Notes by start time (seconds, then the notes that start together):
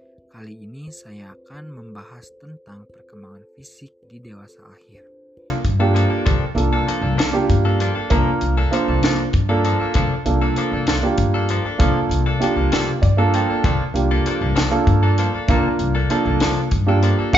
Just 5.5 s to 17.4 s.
5.64 G2, kick, closed hi-hat
5.79 A#3 D4 F4 G4 A4
5.94 F3 A#3 D4 A4, closed hi-hat
6.10 A#3 D4 A4, muted upright bass stroke
6.25 C2 F3 A#3 D4 A4, kick, closed hi-hat
6.40 muted upright bass stroke
6.55 C2 A#3 D4 F4 A4, closed hi-hat
6.73 A#3 D4 A4
6.87 F3 A#3 D4 A4, muted upright bass stroke, closed hi-hat
7.01 C2 A#3 D4 A4
7.17 C2 F3 A#3 D4 A4, snare, closed hi-hat
7.32 A#3 D4 F4 G4
7.49 G2, kick, closed hi-hat
7.65 A#3 D4 A4
7.80 F3 A#3 D4 A4, closed hi-hat
7.95 A#3 D4 A4, muted upright bass stroke
8.10 C2 F3 A#3 D4 F4 A4 A#4, kick, closed hi-hat
8.26 muted upright bass stroke
8.41 C2, closed hi-hat
8.57 A#3 D4 A4
8.71 F3 A#3 D4 F4 A4 C5, muted upright bass stroke, closed hi-hat
8.88 C2 A#3 D4 A4
9.03 C2 F3 A#3 D4 A4, snare, closed hi-hat
9.33 G2, kick, closed hi-hat
9.49 A#3 D4 F4 A4
9.65 F3 A#3 D4 A4, closed hi-hat
9.80 A#3 D4 A4, muted upright bass stroke
9.94 C2 F3 A#3 D4 A4, kick, closed hi-hat
10.10 muted upright bass stroke
10.25 C2 A#3 D4 F4 A4, closed hi-hat
10.42 A#3 D4 A4
10.56 F3 A#3 D4 A4, muted upright bass stroke, closed hi-hat
10.72 C2 A#3 D4 A4
10.87 C2 F3 A#3 D4 A4, snare, closed hi-hat
11.02 A#3 D4 F4 G4
11.17 G2, kick, closed hi-hat
11.34 A#3 D4 A4
11.49 F3 A#3 D4 A4, closed hi-hat
11.64 A#3 D4 A4, muted upright bass stroke
11.78 C2 F3 A#3 D4 F4 A4, kick, closed hi-hat
11.94 muted upright bass stroke
12.09 C2, closed hi-hat
12.26 A#3 D4 A4
12.40 F3 A#3 D4 F4 G4 A4, muted upright bass stroke, closed hi-hat
12.56 C2 A#3 D4 A4
12.72 C2 F3 A#3 D4 A4, snare, closed hi-hat
13.02 G2 D5, kick, closed hi-hat
13.17 A#3 D4 F4 A4
13.34 F3 A#3 D4 A4 G5, closed hi-hat
13.49 A#3 D4 A4, muted upright bass stroke
13.64 C2 F3 A#3 D4 A4, kick, closed hi-hat
13.80 muted upright bass stroke
13.94 C2 A#3 D4 F4 G4, closed hi-hat
14.11 A#3 D4 A4
14.26 F3 A#3 D4 A4, muted upright bass stroke, closed hi-hat
14.41 C2 A#3 D4 A4
14.55 C2 F3 A#3 D4 A4, snare, closed hi-hat
14.71 A#3 D4 F4 A4
14.87 G2, kick, closed hi-hat
15.03 A#3 D4 A4
15.18 F3 A#3 D4 A4, closed hi-hat
15.33 A#3 D4 A4, muted upright bass stroke
15.48 C2 F3 A#3 D4 F4 A4 A#4, kick, closed hi-hat
15.64 muted upright bass stroke
15.79 C2, closed hi-hat
15.95 A#3 D4 A4
16.10 F3 A#3 D4 F4 A4, muted upright bass stroke, closed hi-hat
16.25 C2 A#3 D4 A4
16.40 C2 F3 A#3 D4 A4, snare, closed hi-hat
16.71 G2, kick, closed hi-hat
16.86 A#3 D4 F4 G4 A4
17.03 F3 A#3 D4 A4, closed hi-hat
17.18 A#3 D4 A4, muted upright bass stroke
17.32 C2 B3 D4 E4 G4 F#5, kick, closed hi-hat